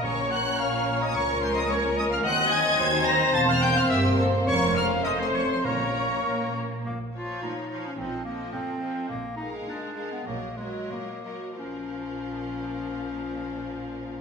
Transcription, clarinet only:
X:1
M:2/4
L:1/16
Q:1/4=105
K:Bbm
V:1 name="Clarinet"
d2 g2 f3 e | d2 c e d2 e f | g2 a4 b2 | =a f =g f =e2 z2 |
d2 f2 e c d c | B6 z2 | B,2 F2 E3 D | C2 B,2 C4 |
B,2 E2 =D3 _C | B,2 A,2 B,4 | D8- | D8 |]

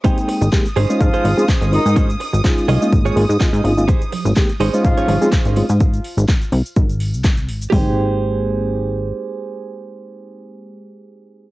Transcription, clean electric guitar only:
X:1
M:4/4
L:1/16
Q:"Swing 16ths" 1/4=125
K:Ab
V:1 name="Clean electric guitar"
[EGAc] z4 z [DEAc]2 z [DEAc] z2 [DEAc]2 z2 | [DFAc] z4 z [DFAe]2 z [EFAd] z2 [EFAe]2 z2 | [EGAc] z4 z [DEAc]2 z [DEAd] z2 [DEAc]2 z2 | z16 |
[GAc]16- | [GAc]16 |]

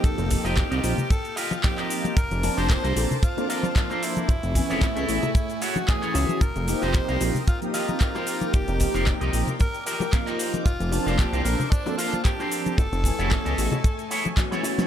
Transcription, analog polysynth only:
X:1
M:4/4
L:1/16
Q:"Swing 16ths" 1/4=113
K:Fmix
V:1 name="Analog polysynth"
[F,B,CEG]2 [F,B,CEG]4 [F,B,CEG] z4 z [F,B,CEF]4 | z2 [F,B,CDa]4 [F,B,CDA] z2 [F,B,CDA] [F,B,CDa]6 | z2 [=E,A,=B,^C^g]4 [E,A,B,C^G] z4 z [E,A,B,C_G]4 | z2 [F,B,CEG]4 [F,B,CEG] z2 [F,B,CEG] [F,B,CEG]6- |
[F,B,CEG]2 [F,B,CEG]4 [F,B,CEG] z4 z [F,B,CEF]4 | z2 [F,B,CDa]4 [F,B,CDA] z2 [F,B,CDA] [F,B,CDa]6 | z2 [=E,A,=B,^C^g]4 [E,A,B,C^G] z4 z [E,A,B,C_G]4 |]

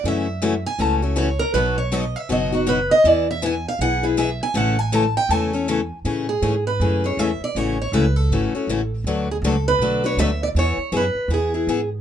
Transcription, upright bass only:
X:1
M:4/4
L:1/8
Q:"Swing" 1/4=160
K:A
V:1 name="Upright bass" clef=bass
F,,4 C,,4 | B,,,4 F,,,4 | E,,4 B,,,4 | A,,,4 E,,4 |
A,,2 G,,2 F,,2 E,, z | A,,,2 C,,2 G,,, z A,,,2 | D,,2 C,,2 B,,,2 D,,2 | E,, z F,, z E,,2 G,,2 |]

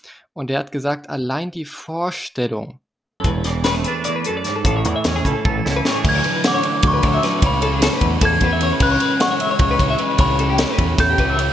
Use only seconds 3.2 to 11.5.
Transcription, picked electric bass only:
X:1
M:7/8
L:1/16
Q:1/4=152
K:A
V:1 name="Picked electric bass" clef=bass
E,,,8 z6 | A,,,2 E,, z E,,2 C,, z A,,,2 C,,2 z2 | D,,2 z6 D,,2 D,,2 z2 | C,,6 E,,2 E,,2 E,,4 |
C,,2 z6 C,,2 C,,2 z2 | C,,6 E,,2 E,,2 C,,4 |]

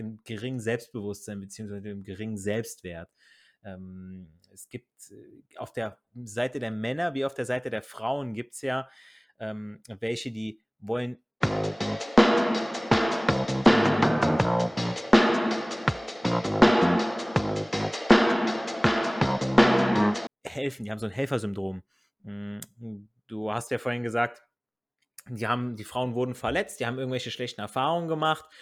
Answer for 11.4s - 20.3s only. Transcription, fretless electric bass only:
X:1
M:4/4
L:1/16
Q:"Swing 16ths" 1/4=81
K:Ab
V:1 name="Fretless electric bass" clef=bass
A,,, z A,,, z6 z C,, C,, A,,,2 E,, E,, | B,,, z B,,, z6 z B,,, A,,, z F,, z2 | A,,, z A,,, z6 z C,, C,,3 A,, z |]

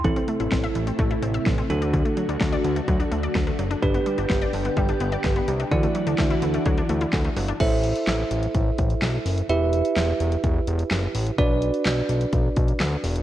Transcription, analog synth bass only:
X:1
M:4/4
L:1/16
Q:1/4=127
K:Ador
V:1 name="Analog synth bass" clef=bass
A,,,2 z A,,, A,,,2 A,,,2 A,,,2 A,,,2 A,,,2 D,,2- | D,,2 z D,, D,,2 D,,2 D,,2 D,,2 D,,2 F,,,2 | G,,,2 z G,,, G,,,2 G,,,2 G,,,2 G,,,2 G,,,2 C,,2 | D,,2 z D,, D,,2 D,,2 D,,2 D,,2 D,,2 G,,,2 |
A,,,4 A,,,2 A,,,2 A,,,2 A,,,2 B,,,2 F,,,2 | E,,,4 E,,,2 E,,,2 E,,,2 E,,,2 F,,,2 A,,,2 | B,,,4 B,,,2 B,,,2 B,,,2 B,,,2 D,,2 E,,,2 |]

